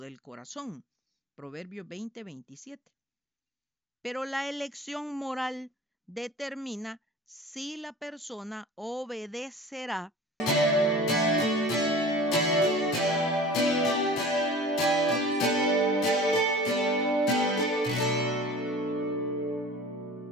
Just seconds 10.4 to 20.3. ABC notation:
X:1
M:4/4
L:1/8
Q:"Swing 16ths" 1/4=97
K:Bm
V:1 name="Twelve-string acoustic guitar"
[D,E,A,DF]2 [D,E,A,DF] [A,DF] [E,A,DF]2 [D,E,A,DF] [A,DF] | [E,B,DG]2 [E,B,DG] [B,DG] [E,B,DG]2 [E,B,DG] [B,DG] | [G,B,DA]2 [G,B,DA] [B,DA] [G,B,DA]2 [G,B,DA] [B,DA] | [B,,F,A,DA]8 |]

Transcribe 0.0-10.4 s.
del corazón. Proverbios 20, 27. Pero la elección moral determina si la persona obedecerá